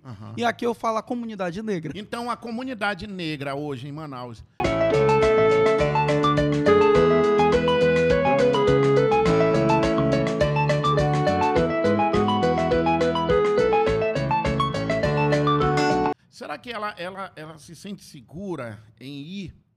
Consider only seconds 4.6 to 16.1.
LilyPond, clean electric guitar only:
\new Staff \with { instrumentName = "Clean electric guitar" } { \time 4/4 \key e \mixolydian \tempo 4 = 104 cis''16 e''16 cis''16 a''16 e''16 e''16 cis''16 e''16 d''16 a''16 d''16 d'''16 d''16 r16 d''16 a''16 | b'16 e''16 r16 gis''16 b'16 b''16 b'16 r16 b'16 gis''16 b'16 b''16 b'16 r16 b'16 gis''16 | r16 e''16 cis''16 a''16 cis''16 r16 cis''16 r16 d''16 a''16 d''16 d'''16 d''16 r16 d''16 a''16 | b'16 e''16 b'16 gis''16 gis'16 b''16 b'16 e''16 b'16 gis''16 b'16 b''16 b'16 r16 b'16 gis''16 |
cis''16 e''16 cis''16 a''16 cis''16 cis'''16 cis''16 e''16 d''16 a''16 d''16 d'''16 a'16 r8. | }